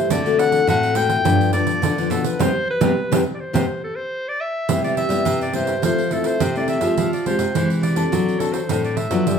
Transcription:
Already playing: clarinet C5
0.10 nylon-string guitar D3 A3 C4 F#4, clarinet D5, pandeiro
0.26 nylon-string guitar A3 C4 F#4, pandeiro
0.39 clarinet F#5, pandeiro
0.52 pandeiro
0.67 nylon-string guitar A2 A3 C4 F#4, clarinet F#5, pandeiro
0.83 pandeiro
0.95 nylon-string guitar A3 C4 F#4, clarinet G5, pandeiro
1.09 pandeiro
1.25 nylon-string guitar G2 F3 B3 D4, pandeiro
1.41 pandeiro
1.53 nylon-string guitar F3 B3 D4, clarinet D5, pandeiro
1.67 pandeiro
1.82 nylon-string guitar D3, pandeiro
1.98 nylon-string guitar F3 B3 D4, pandeiro
2.10 nylon-string guitar B2, clarinet A4, pandeiro
2.24 clarinet B4, pandeiro
2.39 nylon-string guitar C3 G3 B3 C4, clarinet C5, pandeiro
2.70 clarinet B4
2.81 nylon-string guitar C3 G3 B3 C4, pandeiro
3.12 nylon-string guitar C3 G3 B3 C4, clarinet B4, pandeiro
3.34 clarinet D5
3.40 clarinet C5
3.53 nylon-string guitar C3 G3 B3 C4, pandeiro
3.84 clarinet A4
3.96 clarinet C5
4.28 clarinet D5
4.41 clarinet E5
4.69 nylon-string guitar C3 G3 B3 E4, pandeiro
4.84 nylon-string guitar G3 B3 E4, clarinet D5, pandeiro
4.97 clarinet E5, pandeiro
5.09 nylon-string guitar G3 B3 E4, pandeiro
5.25 nylon-string guitar G2 C3, pandeiro
5.41 clarinet D5, pandeiro
5.53 nylon-string guitar G3 B3 E4, clarinet C5, pandeiro
5.67 pandeiro
5.82 nylon-string guitar F3 A3 C4 E4, clarinet C5, pandeiro
5.99 pandeiro
6.11 nylon-string guitar A3 C4 E4, clarinet A4, pandeiro
6.24 clarinet C5, pandeiro
6.40 nylon-string guitar C3, pandeiro
6.56 nylon-string guitar A3 C4 E4, clarinet D5, pandeiro
6.68 clarinet E5, pandeiro
6.81 nylon-string guitar F3 G#3 C4 G4, pandeiro
6.97 nylon-string guitar F3, pandeiro
7.13 clarinet D5, pandeiro
7.26 nylon-string guitar G#3 C4 G4, clarinet C5, pandeiro
7.39 nylon-string guitar C3, pandeiro
7.55 nylon-string guitar C3 E3 G#3 C4 G4, clarinet C5, pandeiro
7.70 pandeiro
7.83 clarinet D5, pandeiro
7.96 nylon-string guitar C4 D4 A4, pandeiro
8.12 nylon-string guitar F#3, pandeiro
8.29 pandeiro
8.40 nylon-string guitar C4 D4 A4, clarinet A4, pandeiro
8.53 clarinet C5, pandeiro
8.69 nylon-string guitar A2 F#3 C4 D4 A4, pandeiro
8.84 clarinet D5, pandeiro
8.97 clarinet E5, pandeiro
9.11 nylon-string guitar F3 F#3 B3 D4, pandeiro
9.27 nylon-string guitar G2 G3, pandeiro

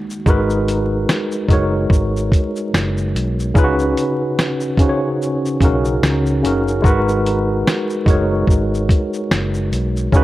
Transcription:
Already playing: analog synth pad D#3 G#3 F#4, tine electric piano G#3 A#3 D#4
0.10 shaker
0.26 fingered electric bass G#1, tine electric piano G#3 D#4 F#4 A#4, kick, shaker
0.30 tine electric piano B4
0.50 shaker
0.68 closed hi-hat, shaker
1.09 snare, shaker
1.32 shaker
1.49 fingered electric bass F#1, tine electric piano G#3 D#4 F#4 A#4, kick, closed hi-hat, shaker
1.53 tine electric piano C#5
1.90 fingered electric bass G#1, kick, shaker
2.17 shaker
2.32 kick, closed hi-hat, shaker
2.56 shaker
2.74 fingered electric bass F#1, snare, shaker
2.97 shaker
3.15 fingered electric bass B1, closed hi-hat, shaker
3.40 shaker
3.54 fingered electric bass C#2, tine electric piano C#3 C#4 D#4 F4, kick, shaker
3.58 tine electric piano B4
3.64 tine electric piano F#4
3.79 shaker
3.97 closed hi-hat, shaker
4.39 snare, shaker
4.60 shaker
4.77 tine electric piano C#3 C#4 D#4, kick, closed hi-hat, shaker
4.82 tine electric piano F#4 C5
4.89 tine electric piano C#5
5.22 shaker
5.46 shaker
5.60 fingered electric bass B1, tine electric piano C#3 C#4 D#4 F#4, kick, closed hi-hat, shaker
5.65 tine electric piano A#4
5.85 shaker
6.03 fingered electric bass C#2, snare, shaker
6.26 shaker
6.43 fingered electric bass F#1, tine electric piano C#3 C#4 D#4 F#4, closed hi-hat, shaker
6.47 tine electric piano A#4
6.68 shaker
6.82 fingered electric bass G#1, tine electric piano G#3 D#4 F#4 A#4, kick, shaker
6.86 tine electric piano B4
7.09 shaker
7.26 closed hi-hat, shaker
7.67 snare, shaker
7.90 shaker
8.06 fingered electric bass F#1, tine electric piano G#3 D#4 F#4 A#4, kick, closed hi-hat, shaker
8.10 tine electric piano C#5
8.47 fingered electric bass G#1, kick, shaker
8.74 shaker
8.89 kick, closed hi-hat, shaker
9.14 shaker
9.31 fingered electric bass F#1, snare, shaker
9.54 shaker
9.72 fingered electric bass B1, closed hi-hat, shaker
9.97 shaker
10.12 fingered electric bass C#2, tine electric piano C#3 C#4 D#4 F#4, kick, shaker
10.17 tine electric piano B4

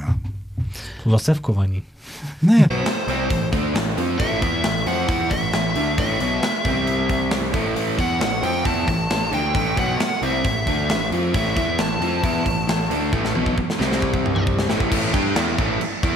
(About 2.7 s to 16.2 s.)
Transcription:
Already playing: picked electric bass B1, overdriven electric guitar B2 F#3 B3, lead electric guitar C5
2.85 muted overdriven electric guitar stroke, muted picked electric bass stroke, snare, open hi-hat
3.07 picked electric bass C2, overdriven electric guitar C3 G3 C4, open hi-hat
3.30 picked electric bass A1, overdriven electric guitar A2 E3, kick, open hi-hat
3.52 picked electric bass D2, overdriven electric guitar D3 A3 D4, kick, open hi-hat
3.74 picked electric bass A1, overdriven electric guitar A2 E3, snare, open hi-hat
3.97 picked electric bass F2, overdriven electric guitar F3 C4 F4, open hi-hat
4.18 picked electric bass A1, overdriven electric guitar A2 E3 A3, lead electric guitar E5, kick, open hi-hat
4.41 picked electric bass E2, overdriven electric guitar E3 B3 E4, kick, open hi-hat
4.63 picked electric bass A1, overdriven electric guitar A2 E3, snare, open hi-hat
4.86 picked electric bass F2, overdriven electric guitar F3 C4 F4, lead electric guitar F#5, open hi-hat
5.08 picked electric bass E2, overdriven electric guitar E3 B3 E4, kick, open hi-hat
5.30 picked electric bass A1, overdriven electric guitar A2 E3, lead electric guitar E5, kick, open hi-hat
5.53 picked electric bass A1, overdriven electric guitar A2 E3, snare, open hi-hat
5.76 picked electric bass D2, overdriven electric guitar D3 A3 D4, open hi-hat
5.98 picked electric bass A1, overdriven electric guitar A2 E3 A3, lead electric guitar E5, kick, open hi-hat
6.19 picked electric bass B1, overdriven electric guitar B2 F#3 B3, open hi-hat
6.42 muted picked electric bass stroke, muted overdriven electric guitar stroke, snare, open hi-hat
6.65 picked electric bass C2, overdriven electric guitar C3 G3 C4, kick, open hi-hat
6.87 open hi-hat
7.09 kick, open hi-hat
7.31 snare, open hi-hat
7.53 picked electric bass A1, overdriven electric guitar A2 E3 A3, kick, open hi-hat
7.76 picked electric bass A1, overdriven electric guitar A2 E3 A3, open hi-hat
7.98 picked electric bass E2, overdriven electric guitar E3 B3 E4, lead electric guitar F#5, kick, open hi-hat
8.20 picked electric bass A1, overdriven electric guitar A2 E3, snare, open hi-hat
8.42 picked electric bass F2, overdriven electric guitar F3 C4 F4, lead electric guitar G5, open hi-hat
8.64 picked electric bass E2, overdriven electric guitar E3 B3 E4, lead electric guitar A5, kick, open hi-hat
8.87 picked electric bass A1, overdriven electric guitar A2 E3, lead electric guitar A5, kick, open hi-hat
9.10 picked electric bass A1, overdriven electric guitar A2 E3, snare, open hi-hat
9.32 picked electric bass D2, overdriven electric guitar D3 A3 D4, lead electric guitar G5, open hi-hat
9.54 picked electric bass A1, overdriven electric guitar A2 E3 A3, kick, open hi-hat
9.76 picked electric bass B1, overdriven electric guitar B2 F#3 B3, lead electric guitar F#5, kick, open hi-hat
9.99 muted picked electric bass stroke, muted overdriven electric guitar stroke, snare, open hi-hat
10.22 picked electric bass C2, overdriven electric guitar C3 G3 C4, lead electric guitar E5, open hi-hat
10.45 picked electric bass A1, overdriven electric guitar A2 E3, kick, open hi-hat
10.67 picked electric bass D2, overdriven electric guitar D3 A3 D4, kick, open hi-hat
10.89 picked electric bass A1, overdriven electric guitar A2 E3, snare, open hi-hat
11.11 picked electric bass F2, overdriven electric guitar F3 C4 F4, open hi-hat
11.34 picked electric bass A1, overdriven electric guitar A2 E3 A3, lead electric guitar E5, kick, open hi-hat
11.56 picked electric bass E2, overdriven electric guitar E3 B3 E4, lead electric guitar E5, kick, open hi-hat
11.79 picked electric bass A1, overdriven electric guitar A2 E3, lead electric guitar A5, snare, open hi-hat
12.00 picked electric bass F2, overdriven electric guitar F3 C4 F4, open hi-hat
12.23 picked electric bass E2, overdriven electric guitar E3 B3 E4, kick, open hi-hat
12.45 picked electric bass A1, overdriven electric guitar A2 E3, kick, open hi-hat
12.68 picked electric bass A1, overdriven electric guitar A2 E3, snare, open hi-hat
12.90 picked electric bass D2, overdriven electric guitar D3 A3 D4, open hi-hat
13.12 picked electric bass A1, overdriven electric guitar A2 E3 A3, kick
13.25 snare
13.34 picked electric bass B1, overdriven electric guitar B2 F#3 B3, high tom
13.46 kick
13.57 muted overdriven electric guitar stroke, muted picked electric bass stroke, kick
13.70 snare
13.79 picked electric bass C2, overdriven electric guitar C3 G3 C4, snare
13.92 snare
14.02 kick
14.14 kick
14.26 mid tom
14.36 mid tom
14.47 kick
14.59 snare
14.68 picked electric bass A1, overdriven electric guitar A2 E3 A3, snare
14.80 kick
14.90 picked electric bass A1, overdriven electric guitar A2 E3 A3, kick, crash
15.12 picked electric bass G2, overdriven electric guitar G3 D4 G4, kick, crash
15.36 picked electric bass E2, overdriven electric guitar E3 B3 E4, snare, crash
15.58 picked electric bass A1, overdriven electric guitar A2 E3 A3, kick, crash
15.81 muted picked electric bass stroke, muted overdriven electric guitar stroke, crash
16.03 picked electric bass E2, overdriven electric guitar E3 B3 E4, kick, crash

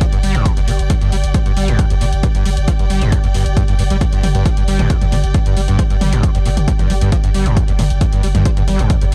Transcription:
Already playing: string section G4 D5 G5
0.01 acid bass F3, kick, closed hi-hat
0.13 sub bass G1, acid bass G2, closed hi-hat
0.23 sub bass G1, acid bass G3, open hi-hat
0.35 sub bass G1, acid bass G2, closed hi-hat
0.45 acid bass F2, kick, closed hi-hat
0.57 sub bass G1, acid bass F2, closed hi-hat
0.68 sub bass G1, acid bass A#2, open hi-hat
0.79 sub bass G1, closed hi-hat
0.90 acid bass G2, kick, closed hi-hat
1.01 sub bass G1, acid bass G2, closed hi-hat
1.12 sub bass G1, acid bass G3, open hi-hat
1.24 sub bass G1, closed hi-hat
1.34 acid bass F3, kick, closed hi-hat
1.46 sub bass G1, acid bass G2, closed hi-hat
1.57 sub bass G1, acid bass G3, open hi-hat
1.68 sub bass G1, acid bass G2, closed hi-hat
1.79 acid bass F2, kick, closed hi-hat
1.90 sub bass G1, acid bass F2, closed hi-hat
2.01 sub bass G1, acid bass A#2, open hi-hat
2.13 sub bass G1, closed hi-hat
2.23 acid bass G2, kick, closed hi-hat
2.35 sub bass G1, acid bass G2, closed hi-hat
2.46 sub bass G1, acid bass G3, open hi-hat
2.57 sub bass G1, closed hi-hat
2.68 acid bass F3, kick, closed hi-hat
2.79 sub bass G1, acid bass G2, closed hi-hat
2.90 sub bass G1, acid bass G3, open hi-hat
3.01 sub bass G1, acid bass G2, closed hi-hat
3.12 acid bass F2, kick, closed hi-hat
3.24 sub bass G1, acid bass F2, closed hi-hat
3.34 sub bass G1, acid bass G2, open hi-hat
3.46 sub bass G1, closed hi-hat
3.57 acid bass G2, kick, closed hi-hat
3.68 sub bass G1, acid bass G2, closed hi-hat
3.79 sub bass G1, acid bass G2, open hi-hat
3.90 sub bass G1, acid bass G3, closed hi-hat
4.01 acid bass G2, kick, closed hi-hat
4.13 sub bass G1, acid bass G2, closed hi-hat
4.23 sub bass G1, acid bass G3, open hi-hat, mid tom
4.35 sub bass G1, acid bass G2, closed hi-hat
4.46 acid bass F3, kick, closed hi-hat
4.57 sub bass G1, acid bass G2, closed hi-hat
4.68 sub bass G1, acid bass G3, open hi-hat
4.79 sub bass G1, acid bass G2, closed hi-hat, mid tom
4.90 acid bass F2, kick, closed hi-hat
5.01 sub bass G1, acid bass F2, closed hi-hat, mid tom
5.12 sub bass G1, acid bass A#2, open hi-hat, mid tom
5.24 sub bass G1, closed hi-hat
5.34 acid bass G2, kick, closed hi-hat
5.46 sub bass G1, acid bass G2, closed hi-hat
5.57 sub bass G1, acid bass G3, open hi-hat
5.68 sub bass G1, acid bass G2, closed hi-hat
5.79 acid bass F3, kick, closed hi-hat
5.90 sub bass G1, acid bass G2, closed hi-hat
6.01 sub bass G1, acid bass G3, open hi-hat, mid tom
6.13 sub bass G1, acid bass G2, closed hi-hat
6.23 acid bass F2, kick, closed hi-hat
6.35 sub bass G1, acid bass F2, closed hi-hat
6.46 sub bass G1, acid bass A#2, open hi-hat
6.57 sub bass G1, closed hi-hat, mid tom
6.68 acid bass G2, kick, closed hi-hat
6.79 sub bass G1, acid bass G2, closed hi-hat, mid tom
6.90 sub bass G1, acid bass G3, open hi-hat, mid tom
7.01 sub bass G1, acid bass G2, closed hi-hat
7.12 acid bass F3, kick, closed hi-hat
7.24 sub bass G1, acid bass G2, closed hi-hat
7.34 sub bass G1, acid bass G3, open hi-hat
7.46 sub bass G1, acid bass G2, closed hi-hat
7.57 acid bass F2, kick, closed hi-hat
7.68 sub bass G1, acid bass F2, closed hi-hat
7.79 sub bass G1, acid bass A#2, open hi-hat, mid tom
7.90 sub bass G1, closed hi-hat
8.01 acid bass G2, kick, closed hi-hat
8.13 sub bass G1, acid bass G2, closed hi-hat
8.23 sub bass G1, acid bass G3, open hi-hat
8.35 sub bass G1, acid bass G2, closed hi-hat, mid tom
8.45 acid bass F3, kick, closed hi-hat
8.57 sub bass G1, acid bass G2, closed hi-hat, mid tom
8.68 sub bass G1, acid bass G3, open hi-hat, mid tom
8.79 sub bass G1, acid bass G2, closed hi-hat
8.90 acid bass F2, kick, closed hi-hat
9.01 sub bass G1, acid bass F2, closed hi-hat

